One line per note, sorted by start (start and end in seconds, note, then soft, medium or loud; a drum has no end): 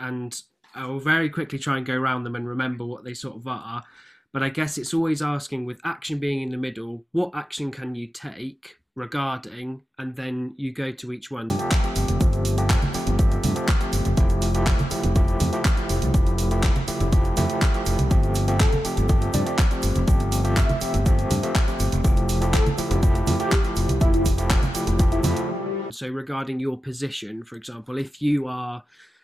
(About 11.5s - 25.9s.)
11.59 11.73 F3 medium
11.59 11.73 A3 medium
11.59 11.73 C4 medium
11.59 11.73 G4 loud
11.59 closed hi-hat soft
11.59 shaker soft
11.71 kick loud
11.71 clap loud
11.71 closed hi-hat medium
11.71 shaker medium
11.84 12.18 F3 medium
11.84 12.18 A3 medium
11.84 12.18 C4 medium
11.84 12.18 G4 medium
11.84 closed hi-hat soft
11.84 shaker soft
11.96 12.04 G1 medium
11.96 open hi-hat medium
11.96 shaker medium
12.08 12.16 F1 medium
12.08 closed hi-hat medium
12.08 high conga medium
12.08 shaker soft
12.20 12.75 G1 medium
12.20 12.54 F3 medium
12.20 12.55 A3 medium
12.20 12.55 C4 medium
12.20 12.55 G4 medium
12.20 kick loud
12.20 closed hi-hat soft
12.20 shaker medium
12.33 closed hi-hat soft
12.33 shaker soft
12.45 open hi-hat loud
12.45 shaker medium
12.57 12.79 F3 medium
12.57 12.80 A3 medium
12.57 12.80 C4 medium
12.57 12.80 G4 loud
12.57 closed hi-hat medium
12.57 shaker soft
12.70 kick loud
12.70 clap loud
12.70 closed hi-hat medium
12.70 shaker medium
12.82 closed hi-hat soft
12.82 high conga medium
12.82 shaker soft
12.94 13.16 F3 medium
12.94 13.16 A3 medium
12.94 13.16 C4 medium
12.94 13.16 G4 medium
12.94 muted fingered electric bass stroke soft
12.94 open hi-hat medium
12.94 shaker medium
13.07 13.36 G1 medium
13.07 closed hi-hat soft
13.07 low conga medium
13.07 shaker soft
13.18 13.53 F3 medium
13.18 13.53 A3 medium
13.18 13.53 C4 medium
13.18 13.53 G4 loud
13.18 kick loud
13.18 closed hi-hat soft
13.18 shaker soft
13.31 closed hi-hat soft
13.31 shaker soft
13.43 13.52 G2 medium
13.43 open hi-hat loud
13.43 high conga medium
13.43 low conga medium
13.43 shaker medium
13.55 13.69 F3 medium
13.55 13.69 A3 medium
13.55 13.70 C4 medium
13.55 13.70 G4 loud
13.55 closed hi-hat medium
13.55 shaker soft
13.68 kick loud
13.68 clap loud
13.68 closed hi-hat soft
13.68 shaker soft
13.80 14.14 F3 medium
13.80 14.14 A3 medium
13.80 14.15 C4 medium
13.80 14.15 G4 medium
13.80 closed hi-hat soft
13.80 shaker soft
13.92 14.01 G1 medium
13.92 open hi-hat medium
13.92 shaker medium
14.05 14.13 F1 medium
14.05 closed hi-hat medium
14.05 high conga medium
14.05 shaker soft
14.17 14.72 F1 medium
14.17 14.51 F3 medium
14.17 14.51 A3 medium
14.17 14.52 E4 medium
14.17 14.52 G4 medium
14.17 kick loud
14.17 closed hi-hat soft
14.17 shaker soft
14.29 closed hi-hat soft
14.29 shaker soft
14.42 open hi-hat loud
14.42 shaker medium
14.54 14.76 F3 medium
14.54 14.76 A3 medium
14.54 14.76 E4 medium
14.54 14.77 G4 loud
14.54 closed hi-hat soft
14.54 shaker soft
14.66 kick loud
14.66 clap loud
14.66 closed hi-hat soft
14.66 shaker soft
14.79 closed hi-hat soft
14.79 high conga medium
14.79 shaker soft
14.91 15.13 F3 medium
14.91 15.13 A3 medium
14.91 15.13 E4 medium
14.91 15.13 G4 medium
14.91 muted fingered electric bass stroke soft
14.91 open hi-hat medium
14.91 shaker medium
15.03 15.33 F1 medium
15.03 closed hi-hat soft
15.03 low conga medium
15.03 shaker soft
15.15 15.50 F3 medium
15.15 15.50 A3 medium
15.15 15.50 E4 medium
15.15 15.50 G4 loud
15.15 kick loud
15.15 closed hi-hat soft
15.15 shaker soft
15.28 closed hi-hat soft
15.28 shaker soft
15.40 15.48 F2 medium
15.40 open hi-hat loud
15.40 high conga medium
15.40 low conga medium
15.40 shaker medium
15.52 15.66 F3 medium
15.52 15.66 A3 medium
15.52 15.66 E4 medium
15.52 15.67 G4 loud
15.52 closed hi-hat medium
15.52 shaker soft
15.65 kick loud
15.65 clap loud
15.65 closed hi-hat soft
15.65 shaker soft
15.77 16.11 F3 medium
15.77 16.11 A3 medium
15.77 16.11 E4 medium
15.77 16.11 G4 medium
15.77 closed hi-hat soft
15.77 shaker soft
15.89 15.98 F1 medium
15.89 open hi-hat medium
15.89 shaker medium
16.02 16.10 C2 medium
16.02 closed hi-hat medium
16.02 high conga medium
16.02 shaker soft
16.13 16.69 F1 medium
16.13 16.48 F3 medium
16.13 16.48 A3 medium
16.13 16.48 E4 medium
16.13 16.48 G4 medium
16.13 kick loud
16.13 closed hi-hat soft
16.13 shaker medium
16.26 closed hi-hat soft
16.26 shaker soft
16.38 open hi-hat loud
16.38 shaker medium
16.51 16.73 F3 medium
16.51 16.73 A3 medium
16.51 16.73 E4 medium
16.51 16.73 G4 loud
16.51 closed hi-hat soft
16.51 shaker soft
16.63 kick loud
16.63 clap loud
16.63 closed hi-hat soft
16.63 shaker soft
16.75 closed hi-hat soft
16.75 high conga medium
16.75 shaker soft
16.87 17.09 F3 medium
16.87 17.09 A3 medium
16.87 17.10 E4 medium
16.87 17.10 G4 loud
16.87 muted fingered electric bass stroke soft
16.87 open hi-hat loud
16.87 shaker medium
17.00 17.30 F1 medium
17.00 closed hi-hat soft
17.00 low conga medium
17.00 shaker soft
17.12 17.34 F3 loud
17.12 17.34 A3 medium
17.12 17.35 E4 medium
17.12 17.35 G4 loud
17.12 kick loud
17.12 closed hi-hat soft
17.12 shaker soft
17.24 closed hi-hat soft
17.24 shaker soft
17.37 17.45 F2 medium
17.37 17.71 F3 medium
17.37 17.71 A3 medium
17.37 17.71 E4 medium
17.37 17.71 G4 medium
17.37 open hi-hat loud
17.37 high conga medium
17.37 low conga medium
17.37 shaker medium
17.49 closed hi-hat soft
17.49 shaker soft
17.61 kick loud
17.61 clap loud
17.61 closed hi-hat soft
17.61 shaker soft
17.74 18.08 F3 medium
17.74 18.08 A3 medium
17.74 18.08 E4 medium
17.74 18.08 G4 medium
17.74 closed hi-hat soft
17.74 shaker soft
17.86 17.94 F1 medium
17.86 open hi-hat medium
17.86 shaker medium
17.98 18.06 C2 medium
17.98 closed hi-hat soft
17.98 high conga medium
17.98 shaker soft
18.10 18.65 G1 medium
18.10 18.45 F3 medium
18.10 18.45 A3 medium
18.10 18.45 C4 medium
18.10 18.45 G4 medium
18.10 kick loud
18.10 closed hi-hat soft
18.10 shaker soft
18.23 closed hi-hat soft
18.23 shaker soft
18.35 open hi-hat loud
18.35 shaker medium
18.47 18.70 F3 medium
18.47 18.70 A3 medium
18.47 18.70 C4 medium
18.47 18.70 G4 loud
18.47 closed hi-hat soft
18.47 shaker soft
18.60 18.77 A4 medium
18.60 kick loud
18.60 clap loud
18.60 closed hi-hat soft
18.60 shaker medium
18.72 closed hi-hat soft
18.72 high conga medium
18.72 shaker soft
18.84 19.06 F3 medium
18.84 19.06 A3 medium
18.84 19.06 C4 medium
18.84 19.06 G4 loud
18.84 muted fingered electric bass stroke soft
18.84 open hi-hat medium
18.84 shaker medium
18.97 19.27 G1 loud
18.97 closed hi-hat soft
18.97 low conga medium
18.97 shaker soft
19.09 19.43 F3 medium
19.09 19.43 A3 medium
19.09 19.43 C4 medium
19.09 19.44 G4 loud
19.09 kick loud
19.09 closed hi-hat soft
19.09 shaker soft
19.22 closed hi-hat soft
19.22 shaker soft
19.33 19.42 G2 medium
19.33 19.51 D5 medium
19.33 open hi-hat loud
19.33 high conga medium
19.33 low conga medium
19.33 shaker medium
19.46 19.60 F3 medium
19.46 19.60 A3 medium
19.46 19.60 C4 medium
19.46 19.60 G4 loud
19.46 closed hi-hat soft
19.46 shaker soft
19.58 kick loud
19.58 clap loud
19.58 closed hi-hat soft
19.58 shaker medium
19.71 20.04 F3 medium
19.71 20.05 A3 medium
19.71 20.05 C4 medium
19.71 20.05 G4 medium
19.71 closed hi-hat soft
19.71 shaker soft
19.82 19.91 G1 medium
19.82 open hi-hat medium
19.82 shaker medium
19.95 20.03 F1 medium
19.95 closed hi-hat soft
19.95 high conga medium
19.95 shaker soft
20.07 20.62 G1 medium
20.07 20.41 F3 medium
20.07 20.42 A3 medium
20.07 20.42 C4 medium
20.07 20.42 G4 medium
20.07 kick loud
20.07 closed hi-hat soft
20.07 shaker medium
20.20 closed hi-hat soft
20.20 shaker soft
20.32 open hi-hat loud
20.32 shaker loud
20.44 20.66 F3 medium
20.44 20.66 A3 medium
20.44 20.67 C4 medium
20.44 20.67 G4 loud
20.44 closed hi-hat soft
20.44 shaker soft
20.57 20.94 E5 medium
20.57 kick loud
20.57 clap loud
20.57 closed hi-hat soft
20.57 shaker medium
20.69 closed hi-hat soft
20.69 high conga medium
20.69 shaker soft
20.81 21.03 F3 medium
20.81 21.03 A3 medium
20.81 21.03 C4 medium
20.81 21.03 G4 medium
20.81 muted fingered electric bass stroke soft
20.81 open hi-hat medium
20.81 shaker medium
20.94 21.24 G1 loud
20.94 closed hi-hat soft
20.94 low conga medium
20.94 shaker soft
21.05 21.40 F3 medium
21.05 21.40 A3 medium
21.05 21.40 C4 medium
21.05 21.40 G4 loud
21.05 kick loud
21.05 closed hi-hat soft
21.05 shaker medium
21.19 closed hi-hat soft
21.19 shaker soft
21.30 21.38 G2 medium
21.30 open hi-hat loud
21.30 high conga medium
21.30 low conga medium
21.30 shaker medium
21.42 21.56 F3 medium
21.42 21.56 A3 medium
21.42 21.57 C4 medium
21.42 21.57 G4 loud
21.42 closed hi-hat medium
21.42 shaker soft
21.55 kick loud
21.55 clap loud
21.55 closed hi-hat soft
21.55 shaker medium
21.67 22.01 F3 medium
21.67 22.01 A3 medium
21.67 22.01 C4 medium
21.67 22.02 G4 medium
21.67 closed hi-hat soft
21.67 shaker soft
21.80 21.88 G1 medium
21.80 open hi-hat medium
21.80 shaker medium
21.92 22.00 F1 medium
21.92 closed hi-hat medium
21.92 high conga medium
21.92 shaker soft
22.04 22.59 F1 medium
22.04 22.38 F3 medium
22.04 22.38 A3 medium
22.04 22.38 E4 medium
22.04 22.39 G4 medium
22.04 kick loud
22.04 closed hi-hat medium
22.04 shaker medium
22.17 closed hi-hat soft
22.17 shaker soft
22.29 open hi-hat loud
22.29 shaker loud
22.41 22.63 F3 medium
22.41 22.63 A3 medium
22.41 22.63 E4 medium
22.41 22.64 G4 loud
22.41 closed hi-hat soft
22.41 shaker soft
22.54 22.70 A4 medium
22.54 kick loud
22.54 clap loud
22.54 closed hi-hat medium
22.54 shaker medium
22.66 closed hi-hat soft
22.66 high conga medium
22.66 shaker soft
22.78 23.00 F3 medium
22.78 23.00 A3 medium
22.78 23.00 E4 medium
22.78 23.00 G4 loud
22.78 muted fingered electric bass stroke soft
22.78 open hi-hat medium
22.78 shaker medium
22.91 23.20 F1 loud
22.91 closed hi-hat medium
22.91 low conga medium
22.91 shaker soft
23.02 23.37 F3 loud
23.02 23.37 A3 medium
23.02 23.37 E4 medium
23.02 23.37 G4 loud
23.02 kick loud
23.02 closed hi-hat medium
23.02 shaker medium
23.15 closed hi-hat soft
23.15 shaker soft
23.27 23.35 F2 medium
23.27 open hi-hat loud
23.27 high conga medium
23.27 low conga medium
23.27 shaker medium
23.39 23.53 F3 medium
23.39 23.53 A3 medium
23.39 23.53 E4 medium
23.39 23.56 G4 medium
23.39 23.53 G4 loud
23.39 closed hi-hat medium
23.39 shaker soft
23.51 kick loud
23.51 clap loud
23.51 closed hi-hat medium
23.51 shaker medium
23.64 23.98 F3 medium
23.64 23.98 A3 medium
23.64 23.98 E4 medium
23.64 23.98 G4 medium
23.64 closed hi-hat soft
23.64 shaker soft
23.76 23.84 F1 medium
23.76 open hi-hat medium
23.76 shaker medium
23.88 23.97 C2 medium
23.88 closed hi-hat medium
23.88 high conga medium
23.88 shaker soft
24.00 24.56 F1 medium
24.00 24.35 F3 medium
24.00 24.35 A3 medium
24.00 24.09 E4 medium
24.00 24.35 E4 medium
24.00 24.35 G4 medium
24.00 kick loud
24.00 closed hi-hat medium
24.00 shaker medium
24.13 24.21 E4 medium
24.13 closed hi-hat soft
24.13 shaker soft
24.25 kick medium
24.25 open hi-hat loud
24.25 low conga medium
24.25 shaker medium
24.37 24.60 F3 medium
24.37 24.60 A3 medium
24.37 24.60 E4 medium
24.37 24.60 G4 loud
24.37 closed hi-hat soft
24.37 shaker soft
24.50 kick loud
24.50 clap loud
24.50 closed hi-hat medium
24.50 shaker medium
24.63 closed hi-hat soft
24.63 high conga medium
24.63 shaker soft
24.74 24.96 F3 medium
24.74 24.96 A3 medium
24.74 24.96 E4 medium
24.74 24.97 G4 medium
24.74 muted fingered electric bass stroke soft
24.74 open hi-hat medium
24.74 shaker loud
24.87 25.17 F1 loud
24.87 closed hi-hat medium
24.87 low conga medium
24.87 shaker soft
24.99 25.21 F3 loud
24.99 25.21 A3 medium
24.99 25.21 E4 medium
24.99 25.22 G4 loud
24.99 kick loud
24.99 closed hi-hat medium
24.99 swell medium
24.99 shaker medium
25.12 25.20 E4 medium
25.12 closed hi-hat soft
25.12 shaker soft
25.23 25.32 F2 medium
25.23 25.48 F3 medium
25.23 25.48 A3 medium
25.23 25.48 E4 medium
25.23 25.32 E4 medium
25.23 25.49 G4 medium
25.23 open hi-hat loud
25.23 high conga medium
25.23 low conga medium
25.23 shaker medium
25.37 closed hi-hat medium
25.37 shaker soft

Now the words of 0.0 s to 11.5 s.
And I will very quickly try and go around them and remember what they sort of are but I guess it's always asking with action being in the middle, what action can you take regarding, and then you go to each one.